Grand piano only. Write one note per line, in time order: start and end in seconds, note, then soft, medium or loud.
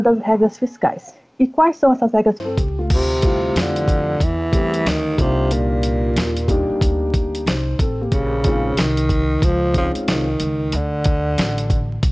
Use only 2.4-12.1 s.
2.45 2.57 C4 medium
2.45 2.57 A4 medium
2.58 2.77 G4 medium
2.79 3.09 A3 soft
2.79 3.09 F4 medium
3.22 4.15 G3 medium
3.22 4.16 A3 medium
3.22 4.16 C4 medium
3.22 4.17 E4 medium
3.22 4.17 F4 medium
4.52 4.78 G3 medium
4.52 4.78 A3 medium
4.52 4.79 C4 medium
4.52 4.79 E4 medium
4.52 4.80 G4 medium
5.17 6.36 G3 medium
5.17 6.37 A#3 medium
5.17 6.37 D4 medium
5.17 6.38 D#4 medium
5.17 6.38 F4 medium
6.48 7.41 G3 medium
6.48 7.42 A#3 medium
6.48 7.42 D4 medium
6.48 7.42 D#4 medium
6.48 7.43 G4 medium
7.48 7.78 D#4 soft
7.48 7.78 C5 medium
7.80 7.99 C4 medium
7.80 7.99 A4 medium
8.01 8.32 A#3 soft
8.01 8.31 G4 medium
8.45 8.70 G#3 medium
8.45 8.70 C4 medium
8.45 8.70 C#4 medium
8.45 8.71 D#4 medium
8.45 8.71 F4 medium
9.75 10.24 G#3 medium
9.75 10.24 C4 medium
9.75 10.24 C#4 medium
9.75 10.25 D#4 medium
9.75 10.25 F4 medium